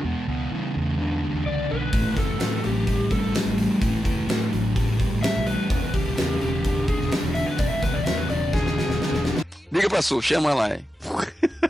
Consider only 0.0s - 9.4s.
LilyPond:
<<
  \new Staff \with { instrumentName = "Electric slide guitar" } { \time 4/4 \key a \major \tempo 4 = 127 r2. d''8 b'8~ | b'8 a'4 g'4 a'8 r4 | r2. e''8 b'8~ | b'8 g'4 g'4 gis'8 r8 e''16 b'16 |
d''16 e''16 b'16 d''16 e''16 b'16 d''8 gis'2 | }
  \new Staff \with { instrumentName = "Distorted electric guitar" } { \clef bass \time 4/4 \key a \major <e, b,>8 <e, b,>8 <e, cis>8 <e, cis>8 <e, d>8 <e, d>8 <e, d>8 <e, d>8 | <a, e>8 <a, e>8 <a, fis>8 <a, fis>8 <a, g>8 <a, g>8 <a, g>8 <a, g>8 | <a, e>8 <a, e>8 <a, fis>8 <a, fis>8 <a, g>8 <a, g>8 <a, g>8 <a, g>8 | <e, b,>8 <e, b,>8 <e, cis>8 <e, cis>8 <e, d>8 <e, d>8 <e, d>8 <e, d>8 |
<e, b,>8 <e, b,>8 <e, cis>8 <e, cis>8 <e, d>8 <e, d>8 <e, d>8 <e, d>8 | }
  \new Staff \with { instrumentName = "Fingered electric bass" } { \clef bass \time 4/4 \key a \major e,16 r16 cis,8 e8 e,4~ e,16 e,16 cis,8 b,,8 | a,,16 r16 fis,,8 a,8 a,,4~ a,,16 a,,16 r16 a,,8 r16 | a,,16 r16 fis,,8 a,8 a,,4~ a,,16 a,,16 r16 b,,8 r16 | e,,16 r16 cis,8 e,8 e,,4~ e,,16 e,,16 r16 e,,8 r16 |
e,,16 r16 cis,8 e,8 e,,4~ e,,16 e,,16 r16 e,,8 r16 | }
  \new DrumStaff \with { instrumentName = "Drums" } \drummode { \time 4/4 r4 r4 r4 r4 | <hho bd>8 <hho bd sn>8 <hho sn>8 hho8 <hho bd>8 <hho bd>8 <hho sn>8 hho8 | <hho bd>8 <hho bd>8 <hho sn>8 hho8 <hho bd>8 <hho bd>8 <hho sn>8 hho8 | <hho bd>8 <hho bd>8 <hho sn>8 hho8 <hho bd>8 <hho bd>16 sn16 <hho sn>8 hho8 |
<hho bd>8 <hho bd sn>8 <hho sn>8 hho8 <bd sn>16 sn16 sn16 sn16 sn16 sn16 sn16 sn16 | }
>>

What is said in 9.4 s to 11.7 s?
Liga pra Su, chama lá. hein?